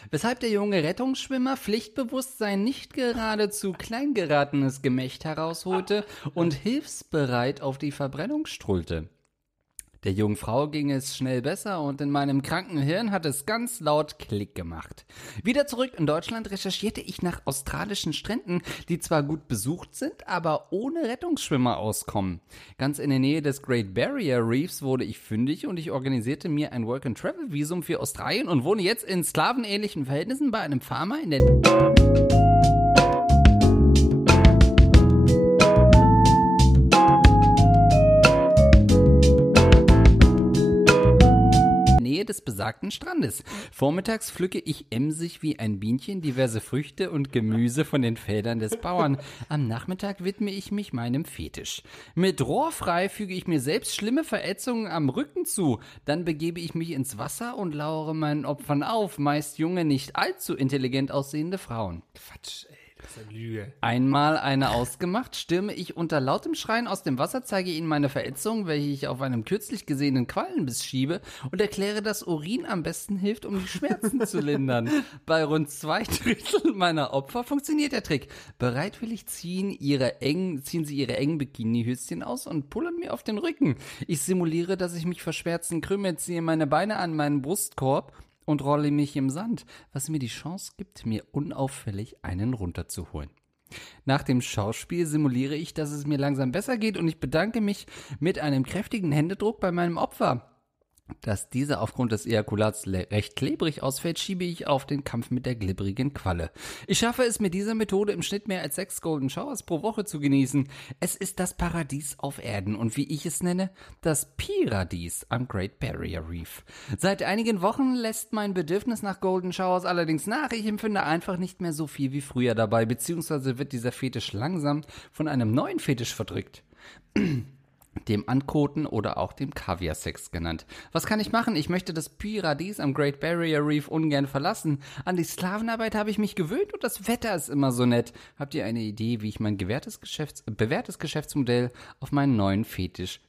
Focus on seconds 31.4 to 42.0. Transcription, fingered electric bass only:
31.40 31.57 C2 medium
31.97 32.22 G#1 medium
32.31 33.09 G#1 medium
33.30 33.42 C#2 medium
33.46 33.58 G#2 medium
33.63 33.75 F#1 medium
33.79 34.04 C#2 medium
34.29 34.41 F1 medium
34.45 34.57 A1 medium
34.78 34.90 F1 medium
34.94 35.32 E1 loud
35.44 muted fingered electric bass stroke soft
35.60 muted fingered electric bass stroke soft
35.77 35.89 B1 medium
35.93 36.31 A1 medium
36.43 muted fingered electric bass stroke soft
36.59 36.84 C2 medium
37.25 37.50 G#1 medium
37.59 38.37 G#1 medium
38.57 38.69 C#2 medium
38.73 38.86 G#2 medium
38.90 39.02 F#1 medium
39.06 39.31 C#2 medium
39.56 39.68 F1 medium
39.89 40.22 A1 medium
40.22 40.59 E1 loud
40.72 muted fingered electric bass stroke soft
40.88 muted fingered electric bass stroke soft
41.05 41.17 B1 medium
41.21 41.58 A1 medium
41.71 muted fingered electric bass stroke soft
41.87 41.99 C2 medium

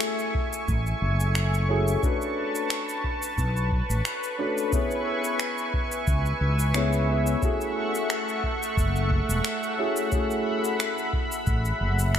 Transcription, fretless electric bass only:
0.68 0.92 A1 medium
1.02 1.95 F#1 medium
3.38 3.81 B1 medium
3.90 4.00 A1 medium
6.07 6.32 C#2 medium
6.41 7.35 C#2 medium
8.77 9.20 F#1 medium
9.29 9.40 E1 medium
11.47 11.71 A1 medium
11.81 12.19 F#1 medium

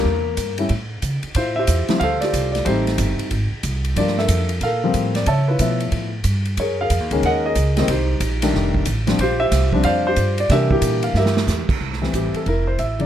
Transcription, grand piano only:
0.00 0.54 A#3 medium
0.58 0.69 G3 medium
0.58 0.69 A3 medium
0.58 0.69 C#4 medium
0.58 0.70 E4 medium
1.36 1.88 E4 medium
1.36 1.98 F4 medium
1.36 1.55 C5 medium
1.56 2.19 G4 medium
1.56 2.02 C5 medium
1.56 1.97 E5 medium
1.89 2.00 F3 medium
1.89 2.00 G3 medium
1.89 2.00 C4 medium
1.89 2.00 E4 medium
2.00 2.63 A4 medium
2.00 2.63 C5 medium
2.00 2.20 F5 loud
2.21 2.65 F4 medium
2.21 2.64 G4 medium
2.21 2.51 D5 medium
2.52 2.64 D5 medium
2.65 3.31 G3 medium
2.65 3.32 A3 medium
2.65 3.32 C4 medium
2.65 3.32 D#4 medium
2.65 3.29 G4 medium
2.65 2.96 C5 medium
3.97 4.46 F3 medium
3.97 4.46 G3 soft
3.97 4.47 A#3 soft
3.97 4.47 D4 medium
3.97 4.59 F4 medium
3.97 4.18 A#4 medium
3.97 4.17 D5 medium
4.19 4.62 A4 medium
4.19 4.63 A#4 medium
4.19 4.49 E5 medium
4.63 5.24 A4 medium
4.63 5.24 A#4 medium
4.63 5.13 F5 medium
4.84 5.25 F3 medium
4.84 5.25 G3 medium
4.84 5.26 A#3 medium
4.84 5.26 C4 medium
5.16 5.28 D5 medium
5.27 5.89 C#5 medium
5.27 5.60 E5 medium
5.27 5.49 A5 loud
5.48 6.11 E4 medium
5.48 6.10 F4 medium
5.48 5.79 B4 medium
5.61 6.10 F3 soft
5.61 6.10 A3 medium
5.61 6.10 B3 medium
5.61 6.10 E5 medium
6.60 6.80 G#4 medium
6.60 6.80 A#4 medium
6.60 6.80 C#5 medium
6.81 7.42 G#4 medium
6.81 7.25 A#4 medium
6.81 7.26 F5 medium
7.11 7.53 D#3 medium
7.11 7.54 G#3 medium
7.11 7.54 A#3 medium
7.11 7.54 C#4 medium
7.26 7.45 A#4 medium
7.26 7.44 D#5 medium
7.26 7.44 F#5 loud
7.46 7.87 G#4 medium
7.46 7.87 A#4 medium
7.46 7.78 D#5 medium
7.76 7.87 D#3 medium
7.76 7.87 G3 medium
7.76 7.88 A#3 medium
7.76 7.88 C4 medium
7.76 7.89 D#5 medium
7.90 8.51 D#4 medium
7.90 8.51 G4 medium
7.90 8.20 C5 medium
8.43 8.84 D#3 medium
8.43 8.84 G3 medium
8.43 8.85 A3 medium
8.43 8.85 D4 medium
9.07 9.18 F3 medium
9.07 9.18 G3 medium
9.07 9.18 C4 medium
9.07 9.19 D4 medium
9.21 9.82 F4 medium
9.21 9.40 G4 medium
9.21 9.40 C5 medium
9.40 10.02 G4 medium
9.40 9.85 C5 medium
9.40 9.81 E5 loud
9.73 10.15 F3 medium
9.73 10.15 G3 medium
9.73 10.16 C4 medium
9.73 10.16 D4 medium
9.85 10.05 C5 medium
9.85 10.39 D5 medium
9.85 10.06 F5 loud
10.07 10.48 F4 medium
10.07 10.48 G4 medium
10.07 10.36 C5 loud
10.40 10.51 D5 loud
10.50 11.41 E3 medium
10.50 11.41 G3 medium
10.50 10.72 A#3 medium
10.50 11.42 D4 medium
10.50 10.71 G4 medium
10.50 11.12 A#4 medium
10.50 10.72 E5 loud
10.72 11.33 A#3 medium
10.72 11.34 E4 medium
10.72 11.02 G4 loud
11.04 11.14 F5 medium
11.17 11.78 G4 medium
11.17 11.78 A#4 medium
11.17 11.66 E5 medium
12.02 12.44 E3 medium
12.02 12.44 G3 soft
12.02 12.44 A3 medium
12.02 12.44 C4 medium
12.15 12.36 G4 medium
12.36 12.46 A4 medium
12.48 13.05 E4 medium
12.48 12.68 A#4 medium
12.67 12.78 C5 medium
12.79 12.98 E5 medium
12.99 13.05 C#3 soft
12.99 13.05 F3 soft
12.99 13.05 G#3 soft
12.99 13.05 D#4 medium
12.99 13.05 D5 medium

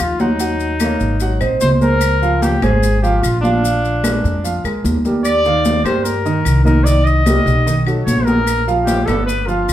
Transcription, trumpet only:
0.00 0.21 F4 medium
0.20 1.41 D#4 medium
1.61 1.70 C5 medium
1.82 2.44 A#4 loud
2.42 2.64 G4 medium
2.63 3.01 G#4 medium
3.02 3.23 G4 medium
3.22 3.40 F4 medium
3.41 4.59 D4 medium
5.24 5.81 D5 loud
5.85 6.05 C5 medium
6.04 6.64 A#4 medium
6.65 6.85 A#4 medium
6.84 7.06 D5 loud
7.05 7.86 D#5 loud
8.04 8.26 C#5 medium
8.25 8.66 A#4 loud
8.86 9.07 G4 medium
9.06 9.25 A4 medium
9.26 9.48 B4 medium
9.46 9.73 F4 medium

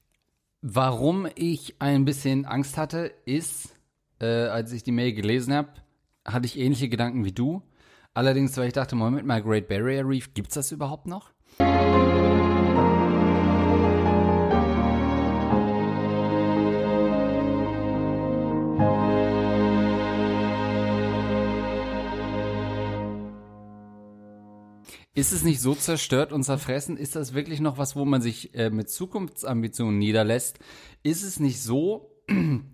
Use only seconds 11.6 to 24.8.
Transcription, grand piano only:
11.60 12.74 F2 medium
11.60 12.16 F3 soft
11.60 12.36 G#3 soft
11.60 11.95 F4 soft
11.60 11.75 G#4 soft
11.60 11.88 C#5 medium
11.60 11.85 F5 soft
11.60 11.88 C#6 medium
11.75 12.06 G#4 soft
11.93 12.27 F4 soft
11.93 12.72 C5 medium
11.93 12.72 C6 medium
12.16 12.48 F3 soft
12.36 12.68 G#3 soft
12.58 12.77 F3 soft
12.75 14.48 F2 soft
12.75 13.61 A#4 soft
12.75 14.01 A#5 medium
13.00 13.32 F3 soft
13.22 13.54 G#3 soft
13.42 13.75 D4 soft
13.63 13.97 A#4 soft
13.84 14.05 G#4 soft
14.05 14.27 G#4 soft
14.05 14.42 D5 soft
14.05 14.48 G#5 soft
14.29 14.51 G#4 soft
14.51 15.48 D#2 soft
14.51 15.47 G4 soft
14.51 15.46 G5 medium
14.77 15.15 A#2 soft
15.00 15.40 C#4 soft
15.26 15.51 D#4 soft
15.50 18.74 G#2 soft
15.50 16.55 G#4 soft
15.50 18.16 G#5 soft
15.79 16.19 D#3 soft
16.05 16.46 C4 soft
16.30 16.72 D#4 soft
16.56 16.99 G#4 soft
16.83 17.26 C5 soft
17.11 17.54 D#5 soft
17.38 17.81 C5 soft
17.66 18.10 D#4 soft
17.94 18.39 D#3 soft
18.22 18.67 C4 soft
18.51 18.78 D#3 soft
18.79 23.01 G#2 soft
18.79 23.01 C5 soft
18.79 19.14 D#5 soft
18.79 23.00 G#5 soft
18.87 23.07 G#3 soft
18.94 23.15 C4 soft
19.02 23.22 D#4 soft
19.08 23.28 G#4 soft
19.15 23.36 D#5 soft

